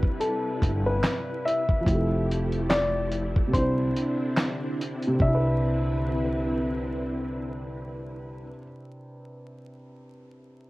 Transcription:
Already playing: felt piano C3 C4 D4 E4 A4 B4 F5, string machine C3 G3 E4 B4, upright piano B4
0.03 kick
0.20 upright piano A4, closed hi-hat
0.62 upright bass G1, kick, closed hi-hat
0.86 upright piano B4
1.04 snare, clap, closed hi-hat
1.45 upright piano E5, closed hi-hat
1.69 kick
1.81 felt piano F3 C4
1.86 upright bass F1, string machine F3 A3 E4 G4, felt piano E4, kick, closed hi-hat
1.91 felt piano G4 A4
2.31 closed hi-hat
2.52 closed hi-hat
2.70 upright piano D5, snare, clap, closed hi-hat
3.12 closed hi-hat
3.36 kick
3.47 felt piano C3 C4
3.53 upright bass C2, string machine D3 C4 D4, felt piano D4, upright piano C5, kick, closed hi-hat
3.58 felt piano E4 C5
3.96 closed hi-hat
4.37 snare, clap, closed hi-hat
4.81 closed hi-hat
5.03 closed hi-hat
5.07 felt piano C3
5.14 felt piano C4
5.20 upright bass C2, string machine D3 C4 E4 B4, felt piano D4, upright piano E5, kick
5.28 felt piano E4
5.35 felt piano B4

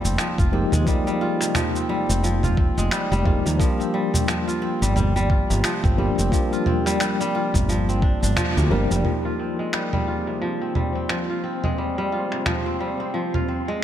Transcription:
Already playing: kora C3 F3 G3 G#3 F4, tine electric piano F3 A#3 D#4 G4
0.05 fretless electric bass F1, kora C4, shaker
0.18 kora F3, finger snap, shaker
0.38 fretless electric bass F1, kora F4, kick, shaker
0.52 tine electric piano F3 G#3 A#3 D#4 G4, kora C4
0.72 fretless electric bass D#2, kora G#3, mid tom, shaker
0.85 tine electric piano F3 A#3 D#4 G4, kora G3, kick, shaker
1.07 kora G3, shaker
1.21 kora F4
1.41 kora C3, finger snap, shaker
1.55 kora F3, finger snap, mid tom, shaker
1.75 kora C4, shaker
1.89 kora G3
2.09 fretless electric bass F1, kora C4, shaker
2.23 kora F3, shaker
2.43 kora F4, mid tom, shaker
2.57 kora C4, kick
2.77 fretless electric bass F1, kora G#3, shaker
2.91 kora G3, finger snap, shaker
3.12 fretless electric bass F1, kora G3, shaker
3.24 tine electric piano F3 G#3 A#3 D#4 G4, kora F4, kick, mid tom
3.46 fretless electric bass D#2, kora C3, shaker
3.57 tine electric piano F3 G3 A#3 D4 G4, kora F3, kick, shaker
3.80 kora C4, shaker
3.94 kora G3
4.14 kora C4, mid tom, shaker
4.28 kora F3, finger snap, shaker
4.48 kora F4, shaker
4.62 kora C4
4.82 fretless electric bass G1, kora G3, shaker
4.96 kora G3, mid tom, shaker
5.16 kora G3, shaker
5.30 kora F4, kick
5.50 fretless electric bass G1, kora C3, shaker
5.64 kora F3, finger snap, shaker
5.84 fretless electric bass G1, kora C4, kick, mid tom, shaker
5.97 tine electric piano F3 G3 A#3 D4 G4, kora G3
6.18 fretless electric bass F1, kora C4, shaker
6.30 tine electric piano F3 G3 A#3 D4, kora F3, kick, shaker
6.34 tine electric piano G4
6.53 kora F4, shaker
6.66 kora C4, mid tom
6.86 kora G3, finger snap, shaker
7.00 kora G3, finger snap, shaker
7.21 kora G3, shaker
7.35 kora F4
7.54 fretless electric bass G1, kora C3, kick, mid tom, shaker
7.69 kora F3, shaker
7.89 kora C4, shaker
8.02 kora D4, kick
8.23 fretless electric bass G1, kora D4, shaker
8.37 kora F3, finger snap, mid tom, shaker
8.57 fretless electric bass D2, kora C3, shaker
8.70 fretless electric bass G1, tine electric piano F3 G3 A#3 D4 A#4, kora G3
8.91 fretless electric bass F1, kora G3, shaker
9.03 tine electric piano F3 A#3 G4, kora F3, synth texture C4 C5, mid tom
9.25 kora F4
9.39 kora C4
9.59 kora G#3
9.73 kora G3, finger snap
9.93 kora G3, mid tom
10.07 kora F4
10.27 kora C3
10.42 kora F3
10.62 kora C4
10.75 kora G3, mid tom
10.95 kora C4
11.09 kora F3, finger snap
11.30 kora F4
11.44 kora C4
11.64 kora G#3, mid tom
11.78 kora G3
11.98 kora G3
12.12 kora F4
12.32 kora C3, finger snap
12.46 kora F3, finger snap, mid tom
12.66 kora C4
12.80 kora G3
13.00 kora C4
13.14 kora F3
13.34 kora F4, mid tom
13.48 kora C4
13.68 kora G#3

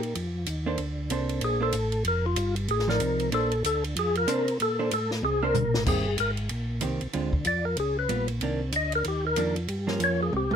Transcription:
Already playing: tonewheel organ A#2, hollow-body jazz guitar A#3 D#4 G4
0.03 ride
0.15 tonewheel organ F2, ride
0.46 tonewheel organ D#2, hi-hat pedal, ride
0.66 hollow-body jazz guitar A#3 D4 A4 C5
0.78 tonewheel organ D2, ride
1.10 tonewheel organ C2, hollow-body jazz guitar A#3 D4 A4 C5, hi-hat pedal, ride
1.29 ride
1.41 tonewheel organ A#1 G#4, ride
1.61 hollow-body jazz guitar A#3 D4 A4 C5, tonewheel organ A4
1.72 tonewheel organ A1, hi-hat pedal, ride
1.92 ride
2.05 tonewheel organ F1 A#4, ride
2.26 tonewheel organ F4
2.36 tonewheel organ G1, hi-hat pedal, ride
2.56 ride
2.68 tonewheel organ A1 G#4, ride
2.79 snare
2.88 hollow-body jazz guitar F3 D#4 D5, tonewheel organ A#4, snare
2.99 tonewheel organ C2, hi-hat pedal, ride
3.20 ride
3.32 tonewheel organ A#1 A4, hollow-body jazz guitar A#3 D4 A4 C5, ride
3.52 ride
3.64 tonewheel organ D2 A4, hi-hat pedal, ride
3.84 ride
3.96 tonewheel organ F2 G#4, ride
4.15 tonewheel organ A#4, ride
4.27 tonewheel organ C3, hollow-body jazz guitar A#3 D4 A4 C5, hi-hat pedal, ride
4.48 ride
4.60 tonewheel organ A#2 A4, ride
4.79 hollow-body jazz guitar A#3 D4 A4 C5
4.91 tonewheel organ A2 A4, hi-hat pedal, ride
5.11 snare
5.23 tonewheel organ C2 G#4, high tom
5.42 hollow-body jazz guitar A#3 D4 A4 C5, tonewheel organ A#4
5.54 tonewheel organ D2, floor tom, hi-hat pedal
5.65 tonewheel organ A#1
5.74 tonewheel organ A1, snare
5.86 tonewheel organ G1 G#4, hollow-body jazz guitar D#3 A#3 C4 G4, kick, crash
6.18 tonewheel organ G#1 A#4, hi-hat pedal, ride
6.37 ride
6.49 tonewheel organ A#1, ride
6.81 tonewheel organ C2, hollow-body jazz guitar D#3 A#3 C4 G4, hi-hat pedal, ride
7.01 tonewheel organ C2, ride
7.13 tonewheel organ D2, hollow-body jazz guitar D3 G#3 C4 F4, ride
7.33 kick
7.45 tonewheel organ F2 D5, hi-hat pedal, ride
7.65 tonewheel organ A#4
7.77 tonewheel organ C#2 G#4, ride
7.99 tonewheel organ B4
8.09 tonewheel organ A#1, hollow-body jazz guitar G3 B3 F4, hi-hat pedal, ride
8.28 ride
8.41 tonewheel organ C2, hollow-body jazz guitar D#3 A#3 D4, ride
8.72 tonewheel organ D2 D#5, hi-hat pedal, ride
8.92 tonewheel organ A#4, ride
9.04 tonewheel organ D#2 G4, ride
9.27 tonewheel organ A#4
9.36 tonewheel organ F2, hollow-body jazz guitar D#3 A#3 D4, hi-hat pedal, ride
9.56 ride
9.68 tonewheel organ G2, ride
9.87 hollow-body jazz guitar F3 A#3 C#4, snare
10.00 tonewheel organ F2 C#5, hi-hat pedal, ride
10.23 tonewheel organ G#4
10.33 tonewheel organ C2, mid tom
10.37 tonewheel organ G4
10.51 mid tom

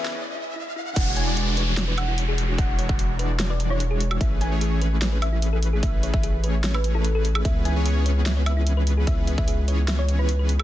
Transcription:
Already playing: sub bass F#1, supersaw synth E3 B3 C#4 G#4 B4, riser
0.05 snare
0.15 synth arpeggio sound E4
0.35 synth arpeggio sound E4
0.56 synth arpeggio sound E4
0.76 synth arpeggio sound E4
0.96 sub bass E1, supersaw synth E3 G#3 D4 F#4 C#5, synth arpeggio sound E4, synth pluck F#5, kick, closed hi-hat, crash, downlifter
1.17 synth arpeggio sound C#5, synth pluck G#5, closed hi-hat
1.27 supersaw synth E3 G#3 D4 F#4 D5
1.37 synth arpeggio sound F#4, closed hi-hat
1.57 supersaw synth E3 G#3 D4 F#4 C#5, synth arpeggio sound B4, closed hi-hat
1.77 synth arpeggio sound C#5, snare, closed hi-hat
1.88 synth arpeggio sound B4
1.98 synth pluck F#5, closed hi-hat, high woodblock
2.08 synth arpeggio sound E4
2.18 closed hi-hat
2.28 synth arpeggio sound G#4
2.38 closed hi-hat
2.49 synth arpeggio sound F#4
2.58 supersaw synth E3 G#3 D4 F#4 C#5, synth arpeggio sound E4, synth pluck F#5, kick, closed hi-hat
2.79 synth arpeggio sound C#5, closed hi-hat
2.89 supersaw synth E3 G#3 D4 F#4 C#5, synth pluck F#5, kick
2.99 synth arpeggio sound F#4, closed hi-hat
3.19 supersaw synth E3 G#3 D4 F#4 D5, synth arpeggio sound B4, closed hi-hat
3.40 synth arpeggio sound C#5, snare, closed hi-hat
3.50 synth arpeggio sound B4, synth pluck D5
3.60 closed hi-hat
3.70 supersaw synth E3 G#3 D4 F#4 C#5, synth arpeggio sound E4, synth pluck C#5
3.80 closed hi-hat
3.91 synth arpeggio sound G#4
4.00 closed hi-hat
4.11 synth arpeggio sound F#4, high woodblock
4.21 sub bass A1, supersaw synth E3 A3 C#4 G#4 B4, synth arpeggio sound E4, synth pluck E5, kick, closed hi-hat
4.41 synth arpeggio sound C#5, synth pluck G#5, closed hi-hat
4.51 supersaw synth E3 A3 C#4 G#4 C#5
4.61 synth arpeggio sound G#4, closed hi-hat
4.81 supersaw synth E3 A3 C#4 G#4 B4, synth arpeggio sound B4, closed hi-hat
5.02 synth arpeggio sound C#5, snare, closed hi-hat
5.12 synth arpeggio sound B4
5.22 synth pluck E5, closed hi-hat, high woodblock
5.33 synth arpeggio sound E4
5.42 closed hi-hat
5.53 synth arpeggio sound A4
5.63 closed hi-hat
5.73 synth arpeggio sound G#4
5.83 supersaw synth E3 A3 C#4 G#4 B4, synth arpeggio sound E4, synth pluck E5, kick, closed hi-hat
6.03 synth arpeggio sound C#5, closed hi-hat
6.14 supersaw synth E3 A3 C#4 G#4 B4, synth pluck E5, kick
6.23 synth arpeggio sound G#4, closed hi-hat
6.44 supersaw synth E3 A3 C#4 G#4 C#5, synth arpeggio sound B4, closed hi-hat
6.64 synth arpeggio sound C#5, snare, closed hi-hat
6.74 synth arpeggio sound B4, synth pluck B4, high woodblock
6.84 closed hi-hat
6.95 supersaw synth E3 A3 C#4 G#4 B4, synth arpeggio sound E4, synth pluck A4
7.04 closed hi-hat
7.15 synth arpeggio sound A4
7.25 closed hi-hat
7.35 synth arpeggio sound G#4, high woodblock
7.45 sub bass C#2, supersaw synth E3 B3 C#4 G#4 B4, synth arpeggio sound E4, synth pluck E5, kick, closed hi-hat
7.65 synth arpeggio sound E5, synth pluck G#5, closed hi-hat
7.76 supersaw synth E3 B3 C#4 G#4 C#5
7.86 synth arpeggio sound G#4, closed hi-hat
8.06 supersaw synth E3 B3 C#4 G#4 B4, synth arpeggio sound C#5, closed hi-hat
8.26 synth arpeggio sound E5, snare, closed hi-hat
8.37 synth arpeggio sound C#5
8.46 synth pluck E5, closed hi-hat, high woodblock
8.57 synth arpeggio sound E4
8.67 closed hi-hat
8.77 synth arpeggio sound B4
8.87 closed hi-hat
8.97 synth arpeggio sound G#4
9.07 supersaw synth E3 B3 C#4 G#4 B4, synth arpeggio sound E4, synth pluck E5, kick, closed hi-hat
9.27 synth arpeggio sound E5, closed hi-hat
9.38 supersaw synth E3 B3 C#4 G#4 B4, synth pluck E5, kick
9.48 synth arpeggio sound G#4, closed hi-hat
9.68 supersaw synth E3 B3 C#4 G#4 C#5, synth arpeggio sound C#5, closed hi-hat
9.88 synth arpeggio sound E5, snare, closed hi-hat
9.99 synth arpeggio sound C#5, synth pluck C#5
10.09 closed hi-hat
10.19 supersaw synth E3 B3 C#4 G#4 B4, synth arpeggio sound E4, synth pluck B4
10.29 closed hi-hat
10.39 synth arpeggio sound B4
10.49 closed hi-hat
10.60 synth arpeggio sound G#4, high woodblock

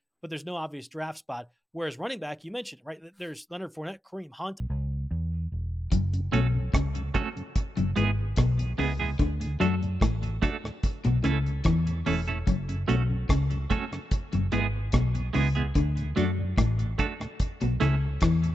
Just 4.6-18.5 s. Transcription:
4.70 fingered electric bass C#2
5.11 fingered electric bass E2
5.52 fingered electric bass E1
5.92 fingered electric bass F#1, clean electric guitar F#2, kick, closed hi-hat
6.13 tonewheel organ F#2 C#3, closed hi-hat
6.32 fingered electric bass B1, clean electric guitar B2 A3 C#4 F#4 A4, tonewheel organ F#3 A3 C#4, closed hi-hat
6.55 tonewheel organ F#2 C#3
6.74 fingered electric bass C#2, clean electric guitar C#3, kick, cross-stick, closed hi-hat
6.95 tonewheel organ F#2 C#3, closed hi-hat
7.14 tonewheel organ F#3 A3 C#4, clean electric guitar A3 C#4 F#4 A4, kick, closed hi-hat
7.36 tonewheel organ F#2 C#3, closed hi-hat
7.56 kick, closed hi-hat
7.77 fingered electric bass F#1, tonewheel organ E2 B2, clean electric guitar F#2, closed hi-hat
7.96 fingered electric bass G#1, clean electric guitar G#2 G#3 B3 E4 G#4, tonewheel organ E3 G#3 B3, closed hi-hat
8.36 fingered electric bass B1, clean electric guitar B2, kick, cross-stick, closed hi-hat
8.59 tonewheel organ E2 B2, closed hi-hat
8.78 fingered electric bass C#2, clean electric guitar C#3 G#3 B3 E4 G#4, tonewheel organ E3 G#3 B3, open hi-hat
8.99 tonewheel organ E2 B2, clean electric guitar G#3 B3 E4 G#4
9.19 fingered electric bass D2, clean electric guitar D3, kick, closed hi-hat
9.40 tonewheel organ D2 A2, closed hi-hat
9.60 fingered electric bass F#2, tonewheel organ F#3 A3 D4, clean electric guitar F#3 A3 D4 F#4 A4, closed hi-hat
9.81 tonewheel organ D2 A2, closed hi-hat
10.01 fingered electric bass A1, clean electric guitar A2, kick, cross-stick, closed hi-hat
10.22 tonewheel organ D2 A2, closed hi-hat
10.42 tonewheel organ F#3 A3 D4, clean electric guitar A3 D4 F#4 A4, kick, closed hi-hat
10.64 tonewheel organ D2 A2, cross-stick
10.83 kick, closed hi-hat
11.04 fingered electric bass B1, tonewheel organ A2, clean electric guitar B2, closed hi-hat
11.23 fingered electric bass C#2, clean electric guitar C#3 A3 C#4 E4 A4, tonewheel organ E3 A3 C#4, cross-stick, closed hi-hat
11.46 closed hi-hat
11.64 fingered electric bass E2, clean electric guitar E3, kick, cross-stick, closed hi-hat
11.87 tonewheel organ A2, closed hi-hat
12.06 fingered electric bass E1, clean electric guitar E2 A3 C#4 E4 A4, tonewheel organ E3 A3 C#4, open hi-hat
12.28 tonewheel organ A2, clean electric guitar A3 C#4 E4 A4, closed hi-hat
12.47 fingered electric bass F#1, clean electric guitar F#2, kick, closed hi-hat
12.69 tonewheel organ F#2 C#3, closed hi-hat
12.88 fingered electric bass B1, clean electric guitar B2 A3 C#4 F#4 A4, tonewheel organ F#3 A3 C#4, closed hi-hat
13.10 tonewheel organ F#2 C#3
13.29 fingered electric bass C#2, clean electric guitar C#3, kick, cross-stick, closed hi-hat
13.50 tonewheel organ F#2 C#3, closed hi-hat
13.70 tonewheel organ F#3 A3 C#4, clean electric guitar A3 C#4 F#4 A4, kick, closed hi-hat
13.92 tonewheel organ F#2 C#3, cross-stick, closed hi-hat
14.11 kick, closed hi-hat
14.33 fingered electric bass F#1, tonewheel organ E2 B2, clean electric guitar F#2, closed hi-hat
14.52 fingered electric bass G#1, clean electric guitar G#2 G#3 B3 E4 G#4, tonewheel organ E3 G#3 B3, closed hi-hat
14.92 fingered electric bass B1, clean electric guitar B2, kick, cross-stick, closed hi-hat
15.15 tonewheel organ E2 B2, closed hi-hat
15.33 fingered electric bass C#2, clean electric guitar C#3 G#3 B3 E4 G#4, tonewheel organ E3 G#3 B3, open hi-hat
15.55 tonewheel organ E2 B2, clean electric guitar G#3 B3 E4 G#4, closed hi-hat
15.75 fingered electric bass D2, clean electric guitar D3, kick, closed hi-hat
15.97 tonewheel organ D2 A2, closed hi-hat
16.16 fingered electric bass F#2, tonewheel organ F#3 A3 D4, clean electric guitar F#3 A3 D4 F#4 A4, closed hi-hat
16.37 tonewheel organ D2 A2
16.58 fingered electric bass A1, clean electric guitar A2, kick, cross-stick, closed hi-hat
16.78 tonewheel organ D2 A2, closed hi-hat
16.98 tonewheel organ F#3 A3 D4, clean electric guitar A3 D4 F#4 A4, kick, closed hi-hat
17.20 tonewheel organ D2 A2, cross-stick, closed hi-hat
17.40 kick, closed hi-hat
17.61 fingered electric bass B1, tonewheel organ A2, clean electric guitar B2, closed hi-hat
17.80 fingered electric bass C#2, clean electric guitar C#3 A3 C#4 E4 A4, tonewheel organ E3 A3 C#4, cross-stick, closed hi-hat
18.21 fingered electric bass E2, clean electric guitar E3, kick, cross-stick, closed hi-hat
18.43 tonewheel organ A2, closed hi-hat

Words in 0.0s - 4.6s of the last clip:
but there's no obvious draft spot. Whereas running back, you mentioned right. There's Leonard Fournette, Kareem Hunt.